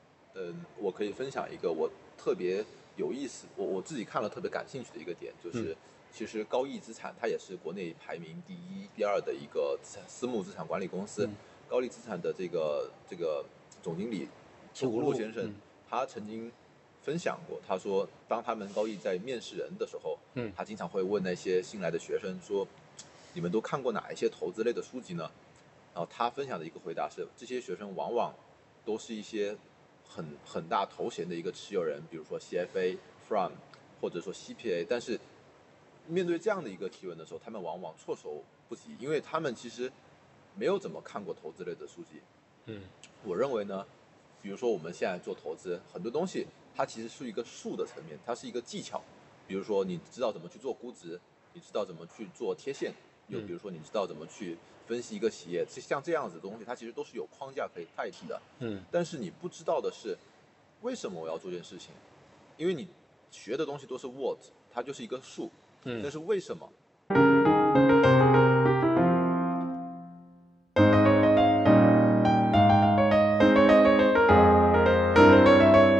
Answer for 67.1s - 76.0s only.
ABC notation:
X:1
M:6/8
L:1/16
Q:3/8=68
K:Fm
V:1 name="Grand piano"
B2 A2 c B c A B2 G =E | F6 z6 | [K:Ab] c e d e f2 e4 g2 | f g f d e2 c d e d c B |
A3 B c2 B c d =e d2 |]
V:2 name="Grand piano" clef=bass
D,2 E,2 D,2 C,6 | [F,C]6 z6 | [K:Ab] [A,,A,CE]6 [B,,G,DE]6 | A,,6 [A,CE]6 |
[F,,A,CF]6 [G,,G,C=E]6 |]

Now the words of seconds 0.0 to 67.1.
嗯，我可以分享一个我特别有意思，我我自己看了特别感兴趣的一个点，就是、嗯其实高毅资产它也是国内排名第一、第二的一个资产私募资产管理公司。嗯高力资产的这个这个总经理邱邱路路先生，嗯他曾经分享过，他说，当他们高毅在面试人的时候，嗯他经常会问那些新来的学生说：“你们都看过哪一些投资类的书籍呢？”然后他分享的一个回答是：这些学生往往都是一些 很很大头衔的一个持有人，比如说 CFA、From 或者说 CPA，但是 面对这样的一个提问的时候，他们往往措手不及，因为他们其实没有怎么看过投资类的书籍。嗯我认为呢，比如说我们现在做投资，很多东西它其实是一个术的层面，它是一个技巧。比如说你知道怎么去做估值，你知道怎么去做贴现，又嗯比如说你知道怎么去分析一个企业，像这样子的东西，它其实都是有框架可以代替的。嗯但是你不知道的是，为什么我要做这件事情？因为你 学的东西都是 what，它就是一个术，但嗯是为什么